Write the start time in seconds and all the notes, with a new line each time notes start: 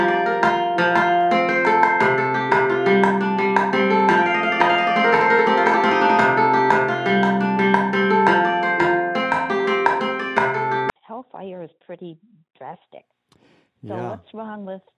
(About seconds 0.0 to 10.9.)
Already playing: F3 C4 D#4 G4
0.08 D5, calabash click
0.17 calabash click
0.26 A#4
0.43 F4, calabash thump, calabash click
0.78 F3
0.88 calabash click
0.96 F4, calabash thump, calabash click
1.21 calabash click
1.31 C4, calabash thump
1.48 C5, calabash thump
1.65 A4, calabash click
1.83 C5, calabash click
2.00 C3, calabash thump, calabash click
2.18 A4
2.34 G4
2.51 C3, calabash thump, calabash click
2.69 F4
2.86 G3, calabash click
3.04 calabash thump, calabash click
3.21 D4
3.38 G3
3.56 calabash thump, calabash click
3.73 G3 C4
3.90 A4
4.00 calabash click
4.09 F3, calabash thump, calabash click
4.17 G5
4.26 F5
4.34 D#5
4.43 F5
4.52 D5
4.60 F3 D#5, calabash thump, calabash click
4.69 F5
4.78 D#5
4.87 D5
4.96 C4 C5, calabash click
5.04 A#4
5.12 A4, calabash thump, calabash click
5.21 C5
5.30 A#4
5.39 A4
5.46 C4 G4
5.57 F4
5.66 A4, calabash thump, calabash click
5.74 G4
5.83 C4 F4
5.91 D#4
6.01 D4
6.10 D#4, calabash click
6.19 C3, calabash thump, calabash click
6.37 A4
6.53 G4
6.70 C3, calabash thump, calabash click
6.88 F4
7.06 G3
7.23 calabash thump, calabash click
7.41 D4
7.59 G3
7.74 calabash thump, calabash click
7.93 G3 C4
8.10 A4
8.18 calabash click
8.27 F3, calabash thump, calabash click
8.45 D5
8.62 C5, calabash click
8.80 F3, calabash thump, calabash click
8.88 calabash click
9.15 C4
9.32 calabash thump, calabash click
9.41 calabash click
9.50 G4, calabash click
9.60 calabash click
9.67 C4
9.86 calabash thump, calabash click
10.01 C4, calabash click
10.19 D5
10.36 C3, calabash thump, calabash click
10.54 A4
10.71 G4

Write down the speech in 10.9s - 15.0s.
Hellfire is pretty drastic. So Yeah. what's wrong with